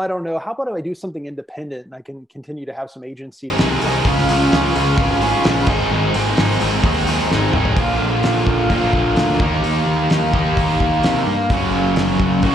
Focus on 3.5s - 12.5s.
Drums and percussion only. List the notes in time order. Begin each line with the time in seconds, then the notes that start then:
3.58 snare, open hi-hat
3.81 open hi-hat
4.05 kick, open hi-hat
4.18 snare
4.29 open hi-hat
4.52 snare, open hi-hat
4.75 open hi-hat
4.98 kick, open hi-hat
5.22 open hi-hat
5.44 snare, open hi-hat
5.66 kick, crash
6.14 open hi-hat
6.37 snare, open hi-hat
6.61 open hi-hat
6.84 kick, open hi-hat
7.07 open hi-hat
7.31 snare
7.53 mid tom
7.65 floor tom
7.76 kick, open hi-hat
8.23 snare, open hi-hat
8.47 kick
8.70 kick, open hi-hat
8.93 kick
9.16 snare, open hi-hat
9.40 kick
9.64 open hi-hat
10.10 snare, open hi-hat
10.34 kick
10.57 kick, open hi-hat
10.80 kick
11.03 snare, open hi-hat
11.50 kick, open hi-hat
11.96 snare, open hi-hat
12.20 kick
12.42 kick, open hi-hat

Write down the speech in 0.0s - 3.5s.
I don't know. How about if I do something independent and I can continue to have some agency